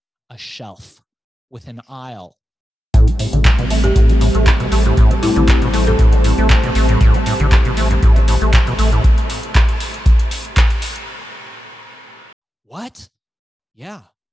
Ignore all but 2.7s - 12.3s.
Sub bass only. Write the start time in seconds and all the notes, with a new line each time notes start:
2.94 A1
3.33 A1
3.59 A1
3.96 A1
4.35 A1
4.72 A1
4.97 A1
5.36 A1
5.62 A1
5.99 A1
6.38 A1
6.75 A1
7.01 A1
7.40 A1
7.65 A1
8.03 A1
8.42 A1
8.79 A1